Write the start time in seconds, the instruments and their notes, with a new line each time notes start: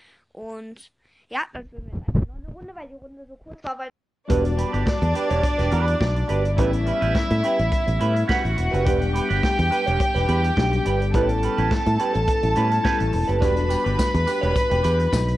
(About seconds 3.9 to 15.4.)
4.28 fingered electric bass E1, tine electric piano G3 B3 D4 F#4, clean electric guitar D4 G4 B4, violin section D4 D5, kick, closed hi-hat
4.44 muted clean electric guitar stroke, closed hi-hat
4.57 clean electric guitar D4 G4 B4, closed hi-hat
4.72 fingered electric bass G1, clean electric guitar D4 G4 B4, closed hi-hat
4.86 muted clean electric guitar stroke, muted fingered electric bass stroke, kick, snare
5.01 fingered electric bass E2, muted clean electric guitar stroke, closed hi-hat
5.14 clean electric guitar D4 G4 B4, closed hi-hat
5.30 fingered electric bass E1, clean electric guitar D4 G4 C#5, closed hi-hat
5.43 muted clean electric guitar stroke, kick, closed hi-hat
5.58 fingered electric bass E1, clean electric guitar D4 G4 B4, snare, closed hi-hat
5.71 fingered electric bass E2, clean electric guitar D4 G4 B4, closed hi-hat
5.87 muted clean electric guitar stroke, closed hi-hat
6.00 fingered electric bass B1, muted clean electric guitar stroke, kick, snare
6.15 muted clean electric guitar stroke, closed hi-hat
6.28 fingered electric bass G1, clean electric guitar D4 G4 B4, closed hi-hat
6.44 muted clean electric guitar stroke, closed hi-hat
6.57 fingered electric bass A1, tine electric piano G3 B3 C#4 E4, clean electric guitar C#4 G4 B4, violin section E4 E5, kick, closed hi-hat
6.72 muted clean electric guitar stroke, closed hi-hat
6.86 clean electric guitar C#4 G4 B4, closed hi-hat
7.01 fingered electric bass A1, clean electric guitar C#4 G4 B4, closed hi-hat
7.15 muted clean electric guitar stroke, kick, snare
7.30 fingered electric bass A2, muted clean electric guitar stroke, closed hi-hat
7.43 clean electric guitar C#4 G4 B4, closed hi-hat
7.59 fingered electric bass A1, muted clean electric guitar stroke, closed hi-hat
7.72 muted clean electric guitar stroke, kick, closed hi-hat
7.86 fingered electric bass A1, muted clean electric guitar stroke, closed hi-hat
7.99 fingered electric bass A2, clean electric guitar C#4 G4 B4, closed hi-hat
8.15 muted clean electric guitar stroke, closed hi-hat
8.28 clean electric guitar C#4 G4 B4, violin section F#4 F#5, kick, snare
8.43 fingered electric bass A1, muted clean electric guitar stroke, closed hi-hat
8.56 fingered electric bass E1, muted clean electric guitar stroke, closed hi-hat
8.71 fingered electric bass F#1, clean electric guitar C#4 G4 B4, closed hi-hat
8.85 fingered electric bass E1, tine electric piano G3 B3 D4 G4, clean electric guitar D4 G4 B4, violin section G4 G5, kick, closed hi-hat
9.00 muted clean electric guitar stroke, closed hi-hat
9.13 clean electric guitar D4 G4 B4, closed hi-hat
9.29 fingered electric bass G1, clean electric guitar D4 G4 B4, closed hi-hat
9.42 muted clean electric guitar stroke, kick, snare
9.58 fingered electric bass E2, muted clean electric guitar stroke, closed hi-hat
9.71 clean electric guitar D4 G4 B4, closed hi-hat
9.86 fingered electric bass E1, clean electric guitar D4 G4 C#5, closed hi-hat
10.00 muted clean electric guitar stroke, kick, closed hi-hat
10.15 fingered electric bass E1, clean electric guitar D4 G4 B4, snare, closed hi-hat
10.28 fingered electric bass E2, clean electric guitar D4 G4 B4, closed hi-hat
10.44 muted clean electric guitar stroke, closed hi-hat
10.57 fingered electric bass B1, tine electric piano G3 B3 D4 G4, muted clean electric guitar stroke, kick, snare
10.72 muted clean electric guitar stroke, closed hi-hat
10.85 fingered electric bass G1, clean electric guitar D4 G4 B4, closed hi-hat
11.01 muted clean electric guitar stroke, closed hi-hat
11.13 fingered electric bass A1, tine electric piano G3 B3 C#4 E4, clean electric guitar C#4 G4 B4, violin section A4 A5, kick, closed hi-hat
11.29 muted clean electric guitar stroke, closed hi-hat
11.43 clean electric guitar C#4 G4 B4, closed hi-hat
11.57 fingered electric bass A1, clean electric guitar C#4 G4 B4, closed hi-hat
11.71 muted fingered electric bass stroke, muted clean electric guitar stroke, kick, snare
11.86 fingered electric bass A2, muted clean electric guitar stroke, closed hi-hat
11.99 clean electric guitar C#4 G4 B4, closed hi-hat
12.14 fingered electric bass A1, muted clean electric guitar stroke, closed hi-hat
12.27 muted clean electric guitar stroke, kick, closed hi-hat
12.43 fingered electric bass A1, muted clean electric guitar stroke, closed hi-hat
12.55 fingered electric bass A2, tine electric piano G3 B3 C#4 E4, clean electric guitar C#4 G4 B4, closed hi-hat
12.71 muted clean electric guitar stroke, closed hi-hat
12.84 clean electric guitar C#4 G4 B4, kick, snare
12.99 fingered electric bass A1, muted clean electric guitar stroke, closed hi-hat
13.13 fingered electric bass E1, muted clean electric guitar stroke, open hi-hat
13.28 fingered electric bass F#1, clean electric guitar C#4 G4 B4, closed hi-hat
13.41 fingered electric bass E1, tine electric piano F#3 B3 D4 F#4, clean electric guitar D4 G4 B4, violin section B4 B5, kick, closed hi-hat, tambourine
13.47 tine electric piano G3
13.56 muted clean electric guitar stroke, closed hi-hat
13.69 clean electric guitar D4 G4 B4, closed hi-hat, tambourine
13.84 fingered electric bass G1, clean electric guitar D4 G4 B4, closed hi-hat
13.98 muted clean electric guitar stroke, kick, snare, tambourine
14.14 fingered electric bass E2, muted clean electric guitar stroke, closed hi-hat
14.27 clean electric guitar D4 G4 B4, closed hi-hat, tambourine
14.41 fingered electric bass E1, clean electric guitar D4 G4 C#5, closed hi-hat
14.55 muted clean electric guitar stroke, kick, closed hi-hat, tambourine
14.70 fingered electric bass E1, clean electric guitar D4 G4 B4, closed hi-hat
14.83 fingered electric bass E2, clean electric guitar D4 G4 B4, closed hi-hat, tambourine
14.99 muted clean electric guitar stroke, closed hi-hat
15.12 fingered electric bass B1, muted clean electric guitar stroke, kick, snare, tambourine
15.27 muted clean electric guitar stroke, closed hi-hat